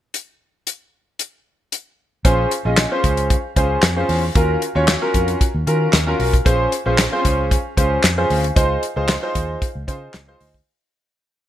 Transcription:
0.14 closed hi-hat medium
0.67 closed hi-hat medium
1.19 closed hi-hat medium
1.72 closed hi-hat medium
2.25 2.45 A#1 loud
2.25 2.50 C#4 medium
2.25 2.50 F4 medium
2.25 2.50 G#4 medium
2.25 2.50 C5 medium
2.25 kick loud
2.25 closed hi-hat medium
2.51 closed hi-hat medium
2.65 2.85 A#1 medium
2.65 2.81 C#4 medium
2.65 2.81 F4 medium
2.65 2.82 G#4 medium
2.65 2.82 D#5 medium
2.77 snare loud
2.77 clap medium
2.77 closed hi-hat medium
2.91 3.33 C#4 medium
2.91 3.33 F4 medium
2.91 3.33 G#4 medium
2.91 3.33 C5 medium
3.04 3.34 C#2 medium
3.04 kick medium
3.04 closed hi-hat medium
3.17 closed hi-hat medium
3.30 kick loud
3.30 closed hi-hat medium
3.56 3.76 C#2 medium
3.56 3.82 C#4 medium
3.56 3.82 F4 medium
3.56 3.82 G#4 medium
3.56 3.82 C5 medium
3.56 kick medium
3.56 closed hi-hat medium
3.82 4.03 F2 medium
3.82 snare loud
3.82 clap medium
3.82 closed hi-hat medium
3.96 4.22 C#4 medium
3.96 4.22 F4 medium
3.96 4.22 G#4 medium
3.96 4.22 C5 medium
4.09 4.29 E2 medium
4.09 open hi-hat medium
4.35 4.55 D#2 loud
4.35 4.60 C#4 medium
4.35 4.61 F4 medium
4.35 4.61 F#4 medium
4.35 4.61 A#4 medium
4.35 kick loud
4.35 closed hi-hat medium
4.62 closed hi-hat medium
4.75 4.95 D#2 medium
4.75 4.92 C#4 medium
4.75 4.92 F4 medium
4.75 4.92 F#4 medium
4.75 4.92 C#5 medium
4.88 snare loud
4.88 clap medium
4.88 closed hi-hat medium
5.01 5.43 C#4 medium
5.01 5.43 F4 medium
5.01 5.43 F#4 medium
5.01 5.43 A#4 medium
5.14 5.34 F2 medium
5.14 kick medium
5.14 closed hi-hat medium
5.28 closed hi-hat medium
5.41 kick loud
5.41 closed hi-hat medium
5.55 5.64 D#2 medium
5.67 5.87 D#3 medium
5.67 5.92 C#4 medium
5.67 5.92 F4 medium
5.67 5.92 F#4 medium
5.67 5.92 A#4 medium
5.67 closed hi-hat medium
5.93 6.13 D#2 medium
5.93 snare loud
5.93 clap medium
5.93 closed hi-hat medium
6.07 6.32 C#4 medium
6.07 6.32 F4 medium
6.07 6.32 F#4 medium
6.07 6.33 A#4 medium
6.19 6.39 B1 medium
6.19 open hi-hat medium
6.33 kick medium
6.33 closed hi-hat medium
6.45 6.66 A#1 loud
6.45 6.71 C#4 medium
6.45 6.71 F4 medium
6.45 6.71 G#4 medium
6.45 6.71 C5 medium
6.45 kick loud
6.45 closed hi-hat medium
6.72 closed hi-hat medium
6.86 7.06 A#1 loud
6.86 7.02 C#4 medium
6.86 7.02 F4 medium
6.86 7.02 G#4 medium
6.86 7.03 C5 medium
6.98 snare loud
6.98 clap medium
6.98 closed hi-hat medium
7.12 7.18 C4 medium
7.12 7.54 F4 medium
7.12 7.54 G#4 medium
7.12 7.54 C5 medium
7.18 7.57 C#4 medium
7.25 7.55 C#2 medium
7.25 kick medium
7.25 closed hi-hat medium
7.51 kick loud
7.51 closed hi-hat medium
7.77 7.97 C#2 medium
7.77 8.02 C#4 medium
7.77 8.03 F4 medium
7.77 8.03 G#4 medium
7.77 8.03 C5 medium
7.77 kick medium
7.77 closed hi-hat medium
8.03 8.23 F2 loud
8.03 snare medium
8.03 clap medium
8.03 closed hi-hat medium
8.17 8.43 C#4 medium
8.17 8.43 F4 medium
8.17 8.43 G#4 medium
8.17 8.43 C5 medium
8.30 8.50 D2 medium
8.30 open hi-hat medium
8.44 closed hi-hat soft
8.56 8.76 C#2 loud
8.56 8.81 D#4 medium
8.56 8.81 F4 medium
8.56 8.82 G#4 medium
8.56 8.82 C5 medium
8.56 kick loud
8.56 closed hi-hat medium
8.83 closed hi-hat medium
8.96 9.16 C#2 medium
8.96 9.13 D#4 medium
8.96 9.13 F4 medium
8.96 9.13 G#4 medium
8.96 9.13 C5 medium
9.08 snare loud
9.08 clap medium
9.08 closed hi-hat medium
9.22 9.64 D#4 medium
9.22 9.64 F4 medium
9.22 9.64 G#4 medium
9.22 9.64 C5 loud
9.35 9.55 D#2 medium
9.35 kick medium
9.35 closed hi-hat medium
9.62 kick loud
9.62 closed hi-hat medium
9.75 9.85 C#2 medium
9.87 10.08 C#3 medium
9.87 10.13 D#4 medium
9.87 10.13 F4 medium
9.87 10.13 G#4 medium
9.87 10.13 C5 medium
9.87 kick medium
9.87 closed hi-hat medium
10.14 10.34 C#2 medium
10.14 snare loud
10.14 clap medium
10.14 closed hi-hat medium
10.28 10.53 D#4 medium
10.28 10.53 F4 medium
10.28 10.53 G#4 medium
10.28 10.53 C5 medium
10.41 10.60 D2 medium
10.41 open hi-hat medium
10.54 kick medium

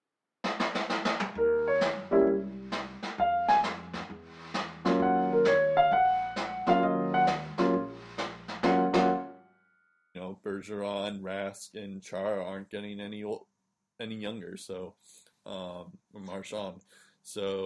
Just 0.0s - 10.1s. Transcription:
0.44 snare medium
0.60 snare medium
0.75 snare medium
0.90 snare medium
1.05 snare medium
1.20 mid tom medium
1.35 1.92 D#2 medium
1.35 1.66 A#4 medium
1.35 brush sweep soft
1.68 1.81 C#5 medium
1.81 snare medium
1.81 hi-hat pedal soft
1.96 2.10 F#2 medium
2.11 2.25 C#2 medium
2.11 2.25 G3 medium
2.11 2.25 A#3 medium
2.11 2.25 C#4 medium
2.11 2.25 E4 medium
2.26 2.99 C2 medium
2.26 brush sweep soft
2.72 snare medium
2.72 hi-hat pedal medium
3.03 muted upright bass stroke soft
3.03 snare soft
3.18 4.05 F2 medium
3.18 3.48 F5 medium
3.18 brush sweep soft
3.48 3.57 G#5 medium
3.48 snare soft
3.64 snare medium
3.64 hi-hat pedal medium
3.94 kick soft
3.94 snare soft
4.09 4.96 E2 medium
4.09 brush sweep soft
4.54 snare medium
4.54 hi-hat pedal medium
4.85 5.42 F#3 medium
4.85 5.42 A#3 medium
4.85 5.42 C#4 medium
4.85 5.43 F4 medium
4.85 snare soft
5.00 5.87 D#2 medium
5.00 5.31 F#5 medium
5.00 brush sweep soft
5.32 5.46 A#4 medium
5.45 5.76 C#5 medium
5.45 snare medium
5.45 hi-hat pedal medium
5.77 5.91 F5 medium
5.91 6.63 A#1 medium
5.91 6.64 F#5 medium
5.91 brush sweep soft
6.36 snare medium
6.36 hi-hat pedal medium
6.66 7.24 F#3 medium
6.66 7.24 A#3 medium
6.66 7.24 C#4 soft
6.66 7.24 F4 medium
6.66 6.82 F5 medium
6.66 muted upright bass stroke soft
6.66 snare soft
6.82 7.54 D#2 medium
6.82 7.12 D#5 medium
6.82 brush sweep soft
7.14 7.22 F#5 medium
7.27 snare medium
7.27 hi-hat pedal medium
7.58 7.72 D2 medium
7.58 7.71 F#3 medium
7.58 7.71 A#3 medium
7.58 7.72 C#4 medium
7.58 7.72 F4 medium
7.58 snare soft
7.72 8.60 A#1 medium
7.72 brush sweep soft
8.18 snare medium
8.18 hi-hat pedal soft
8.48 snare soft
8.63 8.80 D#2 medium
8.63 8.82 F#3 medium
8.63 8.82 A#3 medium
8.63 8.82 C#4 medium
8.63 8.82 F4 medium
8.63 8.82 F#5 medium
8.63 kick medium
8.63 snare medium
8.93 9.08 D#2 medium
8.93 9.07 F#3 medium
8.93 9.07 A#3 medium
8.93 9.07 C#4 medium
8.93 9.07 F4 medium
8.93 9.09 F#5 medium
8.93 kick medium
8.93 snare medium
8.93 crash medium

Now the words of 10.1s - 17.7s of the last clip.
know, Bergeron, Rask, and Chara aren't getting any old, any younger, so um, Marchand. So